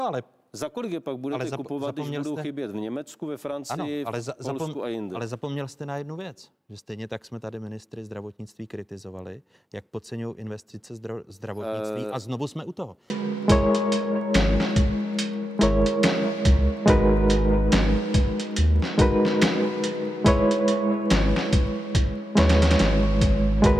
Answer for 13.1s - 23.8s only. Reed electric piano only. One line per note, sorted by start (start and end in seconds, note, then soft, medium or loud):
13.10 13.45 G#3 medium
13.10 13.45 F#4 medium
13.10 13.46 A#4 medium
13.10 13.47 B4 medium
13.48 15.56 G#3 medium
13.48 15.57 E4 medium
13.48 15.57 A#4 medium
13.48 15.58 C#5 medium
15.59 16.83 G#3 medium
15.59 16.84 E4 medium
15.59 16.84 A#4 medium
15.59 16.85 C#5 medium
16.86 18.94 G#3 medium
16.86 18.95 D#4 medium
16.86 18.95 F#4 medium
16.86 18.96 A#4 medium
16.86 18.96 B4 loud
18.98 20.21 G#3 medium
18.98 20.22 D#4 medium
18.98 20.22 F#4 medium
18.98 20.22 A#4 medium
18.98 20.23 B4 medium
20.24 22.32 G#3 medium
20.24 22.33 E4 medium
20.24 22.34 B4 medium
20.24 22.34 C#5 medium
22.35 23.59 G#3 medium
22.35 23.60 E4 medium
22.35 23.60 B4 medium
22.39 23.61 C#5 medium
23.62 23.79 G#3 medium
23.62 23.79 F#4 medium
23.62 23.79 A#4 medium
23.62 23.79 B4 loud